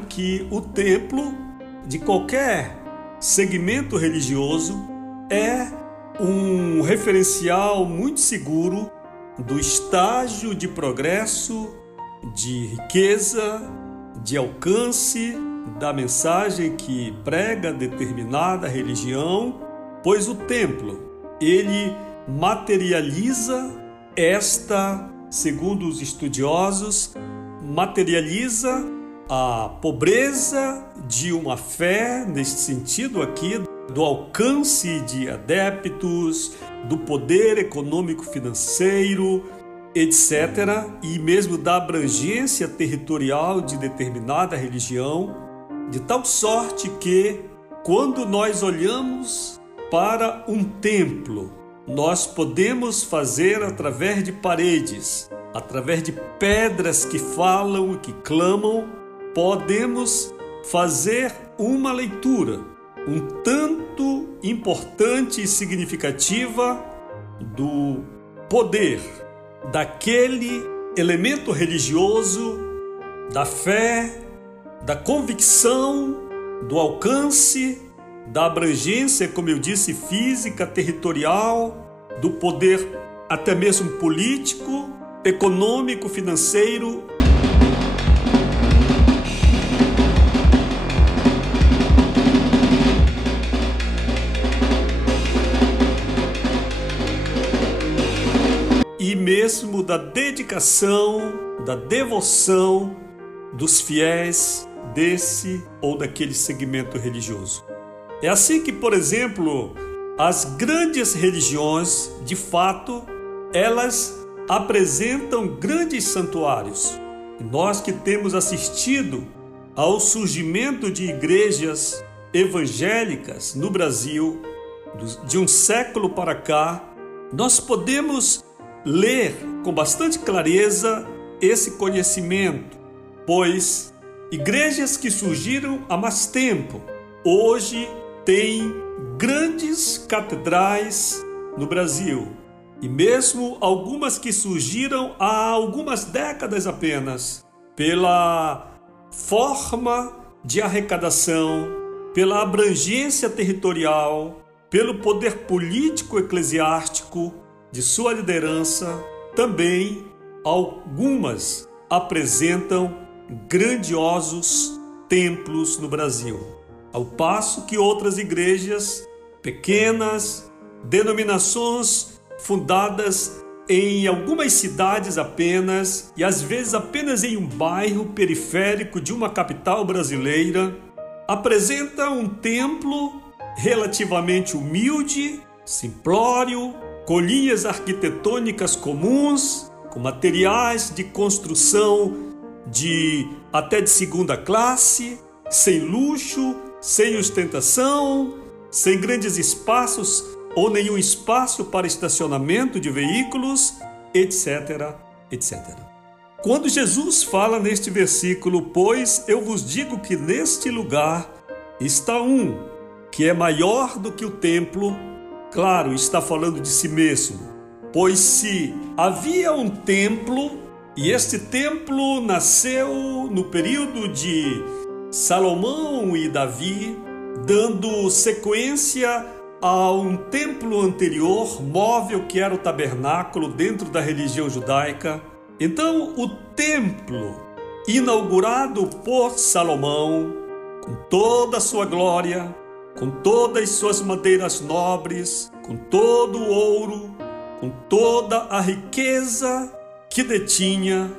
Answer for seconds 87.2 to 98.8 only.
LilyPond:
<<
  \new Staff \with { instrumentName = "Ambient pad" } { \time 4/4 \key bes \minor \tempo 4 = 165 r1 | r1 | r1 | r1 |
<des' f' aes' c''>1~ | <des' f' aes' c''>1 | <ees' ges' bes' c''>1~ | <ees' ges' bes' c''>1 | }
  \new Staff \with { instrumentName = "Detuned saw bass" } { \clef bass \time 4/4 \key bes \minor ges,,2.~ ges,,8 bes,,8 | ges,,4 ees,,2~ ees,,16 bes,,8 aes,,16 | f,,2.~ f,,8 aes,,8 | f,,4 ees,,2~ ees,,16 aes,,8 ges,,16 |
bes,,1~ | bes,,1 | aes,,1~ | aes,,1 | }
  \new DrumStaff \with { instrumentName = "Drums" } \drummode { \time 4/4 <bd cymr>16 sn16 <cymr sn>16 bd16 <cymr sn>16 sn16 <cymr sn>8 cymr16 bd16 cymr16 sn16 <cymr sn>8 cymr16 sn16 | <bd cymr>16 sn16 <cymr sn>16 bd16 <cymr sn>8 hho8 <bd cymr>16 sn16 cymr16 sn16 <cymr sn>8 <cymr sn>16 sn16 | <bd cymr>16 sn16 <cymr sn>16 bd16 <cymr sn>16 sn16 <cymr sn>8 cymr16 bd16 cymr16 sn16 <cymr sn>8 cymr16 sn16 | <bd cymr>16 sn16 <cymr sn>16 bd16 <cymr sn>8 <cymr sn>16 <cymr sn>16 <cymr sn>16 sn16 <cymr sn>16 <cymr sn>16 <cymr sn>16 <cymr sn>32 <cymr sn>32 <cymr sn>16 bd16 |
cymr16 sn16 <cymr sn>8 cymr16 sn16 <cymr sn>8 cymr8 cymr16 sn16 cymr8 cymr16 sn16 | cymr16 sn16 <cymr sn>8 cymr8 <hho sn>8 cymr16 sn16 cymr16 sn16 <cymr sn>8 <cymr sn>16 sn16 | cymr16 sn16 <cymr sn>8 cymr16 sn16 <cymr sn>8 cymr8 cymr16 sn16 cymr8 cymr16 sn16 | cymr16 sn16 <cymr sn>8 cymr8 <hho sn>8 cymr16 sn16 <cymr sn>32 <cymr sn>32 <cymr sn>32 <cymr sn>32 cymr8 <cymr sn>32 <cymr sn>16. | }
>>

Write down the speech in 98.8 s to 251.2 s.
e mesmo da dedicação, da devoção dos fiéis desse ou daquele segmento religioso. É assim que, por exemplo, as grandes religiões, de fato, elas apresentam grandes santuários. nós que temos assistido ao surgimento de igrejas evangélicas no Brasil, de um século para cá, nós podemos ler com bastante clareza esse conhecimento, pois igrejas que surgiram há mais tempo hoje têm grandes catedrais no Brasil. E mesmo algumas que surgiram há algumas décadas apenas, pela forma de arrecadação, pela abrangência territorial, pelo poder político eclesiástico de sua liderança, também algumas apresentam grandiosos templos no Brasil, ao passo que outras igrejas pequenas, denominações fundadas em algumas cidades apenas e às vezes apenas em um bairro periférico de uma capital brasileira, apresenta um templo relativamente humilde, simplório, com linhas arquitetônicas comuns, com materiais de construção de até de segunda classe, sem luxo, sem ostentação, sem grandes espaços ou nenhum espaço para estacionamento de veículos, etc, etc. Quando Jesus fala neste versículo, pois eu vos digo que neste lugar está um que é maior do que o templo, claro, está falando de si mesmo. Pois se havia um templo, e este templo nasceu no período de Salomão e Davi, dando sequência a um templo anterior, móvel que era o tabernáculo dentro da religião judaica. Então, o templo inaugurado por Salomão, com toda a sua glória, com todas as suas madeiras nobres, com todo o ouro, com toda a riqueza que detinha